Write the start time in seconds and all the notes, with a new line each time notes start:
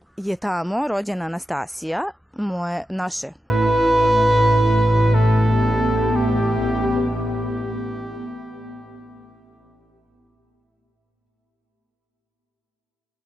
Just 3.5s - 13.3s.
Already playing: A1 A2 A3 E4 B4 E5
4.04 B3
4.36 G4
5.14 A4
6.16 G4
6.96 B4
7.15 G4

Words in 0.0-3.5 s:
je tamo rođena Anastasija moje, naše,